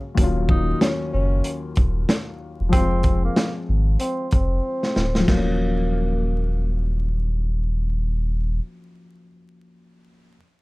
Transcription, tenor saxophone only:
Already playing: C#3
0.50 D#4
0.81 C#4
1.13 C#4
2.72 C4
3.25 A#3
4.00 C4
4.34 C4
5.28 A#3

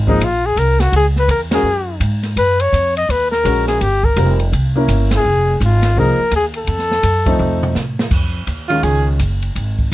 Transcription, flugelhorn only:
0.09 D#4
0.25 F4
0.46 G#4
0.59 A#4
0.81 F#4
0.96 G#4
1.19 B4
1.31 A#4
1.54 G#4
2.39 B4
2.61 C#5
2.97 D#5
3.11 B4
3.31 A#4
3.68 G#4
3.82 G4
4.05 A#4
5.17 G#4
5.65 F4
5.99 A#4
6.36 G#4
6.58 A4

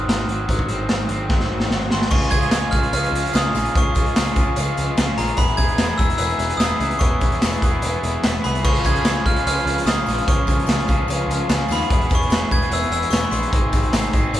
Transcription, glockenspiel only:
Already playing: C6
1.93 C6
2.11 C#6
2.31 G#6
2.71 F6
2.93 F6
3.36 D#6
3.77 C#6
5.18 A#5
5.38 B5
5.57 G#6
5.98 E6
6.18 E6
6.57 D#6
6.99 C#6
8.44 B5
8.65 C#6
8.86 G#6
9.26 F6
9.47 F6
9.87 D#6
10.28 C#6
11.72 B5
12.15 C#6
12.52 G#6
12.73 E6
12.93 E6
13.10 C#6
13.31 C6

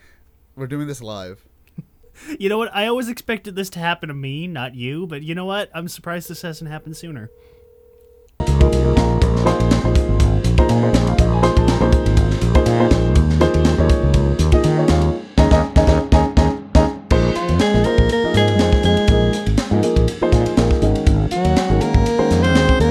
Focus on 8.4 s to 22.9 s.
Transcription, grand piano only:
Already playing: A#4 D#5 F5 A#5
8.60 F3 A#3 D#4 G#4 A#4
8.84 F3 A#3 D#4 G#4 A#4
8.96 A#4 D#5 F5 A#5
9.45 F3 A#3 D#4 G#4 C5 F5 G#5 C6
9.84 F3 A#3 D#4 G#4 C5
10.58 F3 A#3 D#4 G#4 C5 A#5
10.70 G#5
10.83 F3 A#3 D#4 G#4 C5
11.08 F5
11.20 D#5
11.33 G#5
11.42 F3 A#3 D#4 G#4 C5 C6
11.58 A5
11.70 A#5
11.80 F3 A#3 D#4 G#4 C5
12.54 F3 A#3 D#4 G#4 C5
12.79 F3 A#3 D#4 G#4 C5
13.40 F3 A#3 D#4 G#4 C5
13.78 F3 A#3 D#4 G#4 C#5
14.52 F3 A#3 D#4 G#4 D#5
14.77 F3 A#3 D#4 G#4 C#5
14.89 F5
15.38 C#4 D#4 G#4 D#5 G#5 A#5
15.52 C#4 D#4 G#4 D#5 G#5 A#5
15.76 C#4 D#4 G#4 D#5 G#5 A#5
15.87 C#4 D#4 G#4 D#5 G#5 A#5
16.12 C#4 D#4 G#4 D#5 G#5 A#5
16.37 C#4 D#4 G#4 D#5 G#5 A#5
16.75 C#4 D#4 G#4 D#5 G#5 A#5
17.11 F3 A#3 D#4 G#4 C5
17.36 G#4 C5
17.74 F3 A#3 D#4 G#4 D#5
17.85 F3 A#3 D#4 G#4 C5
18.11 G#4
18.23 F3 A#3 D#4 G#4 A#4
18.60 F3 A#3 D#4 G#4 C5
19.09 F3 A#3 D#4 G#4 A#4
19.35 G#4 C5
19.72 F3 A#3 D#4 G#4 A#4
19.83 F3 A#3 D#4 G#4 A#4
20.08 G#4 A#4
20.21 F3 A#3 D#4 G#4 C5
20.33 G#5
20.57 F3 A#3 D#4 G#4 A#4 F5
20.82 D#3 G#3 C#4 F#4 A#4 D#5
21.31 F#4 A#4
21.70 D#3 G#3 C#4 F#4 A#4
21.81 D#3 G#3 C#4 F#4 A#4
22.05 F#4 A#4
22.18 D#3 G#3 C#4 F#4 C5
22.54 D#3 G#3 C#4 F#4 G#4

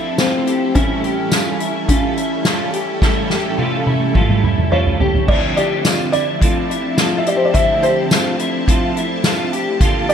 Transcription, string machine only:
Already playing: F3 C4 D4 E4 A4
0.75 G3 A3 C#4 A4
5.29 F3 C4 D4 E4 A5
9.81 D2 F3 A#3 G4

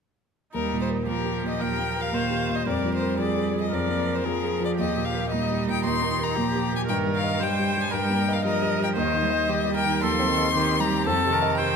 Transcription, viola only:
0.53 D#4
1.07 G4
1.60 A#4
2.14 C5
2.67 A#4
3.19 G#4
3.72 A#4
4.26 G#4
4.78 G4
5.31 D#4
6.36 G4
6.87 A#4
7.40 C5
7.91 A#4
8.44 A#4
8.96 C5
9.49 G4
9.75 A#4
10.02 A4
10.54 G4
10.80 G4
11.07 A4
11.32 A#4
11.58 C5

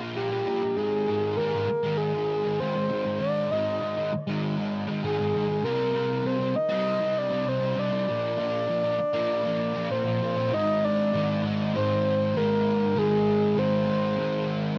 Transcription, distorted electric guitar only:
0.00 F3 A#3
0.15 A#2 F3 A#3
0.31 F3 A#3
0.46 A#2 F3 A#3
0.62 F3 A#3
0.76 G#2 D#3 G#3
1.07 G#2 D#3 G#3
1.37 G#2 D#3 G#3
1.54 D#3 G#3
1.69 muted distorted electric guitar stroke
1.83 D#3 G#3
2.14 D#3 G#3
2.44 D#3 G#3
2.59 G#2 D#3 G#3
2.75 D#3 G#3
2.89 G#2 D#3 G#3
3.04 D#3 G#3
3.20 G#2 D#3 G#3
3.51 G#2 D#3 G#3
3.81 G#2 D#3 G#3
3.96 D#3 G#3
4.13 muted distorted electric guitar stroke
4.27 D#3 G#3
4.57 D#3 G#3
4.88 D#3 G#3
5.03 G#2 D#3 G#3
5.18 D#3 G#3
5.33 G#2 D#3 G#3
5.48 D#3 G#3
5.63 C3 G3 C4
5.93 C3 G3 C4
6.23 C3 G3 C4
6.39 G3 C4
6.54 muted distorted electric guitar stroke
6.68 G3 C4
7.00 G3 C4
7.30 G3 C4
7.45 C3 G3 C4
7.60 G3 C4
7.75 C3 G3 C4
7.91 G3 C4
8.07 A#2 F3 A#3
8.37 A#2 F3 A#3
8.68 A#2 F3 A#3
8.83 F3 A#3
8.99 muted distorted electric guitar stroke
9.13 F3 A#3
9.44 F3 A#3
9.74 F3 A#3
9.90 A#2 F3 A#3
10.05 F3 A#3
10.21 A#2 F3 A#3
10.36 F3 A#3
10.52 G#2 D#3 G#3
11.13 G#2 D#3 G#3
11.43 D#3 G#3
11.73 G#2 D#3 G#3
12.34 G#2 D#3 G#3
12.96 G#2 D#3 G#3
13.55 G#2 D#3 G#3
13.86 D#3 G#3
14.16 G#2 D#3 G#3

